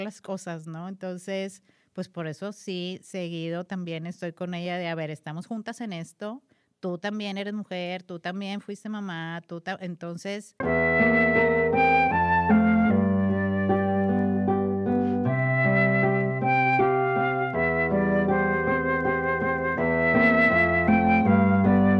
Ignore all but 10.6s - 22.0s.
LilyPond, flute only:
\new Staff \with { instrumentName = "Flute" } { \time 3/4 \key c \major \tempo 4 = 79 e''4. g''8 a''8 f''8 | d''2~ d''8 r8 | e''4. g''8 f''4 | e''8 d''8 c''2 |
e''4. g''8 f''8 d''8 | }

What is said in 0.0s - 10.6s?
las cosas, ¿no? Entonces, pues por eso sí, seguido también estoy con ella de, a ver, estamos juntas en esto, tú también eres mujer, tú también fuiste mamá, tú entonces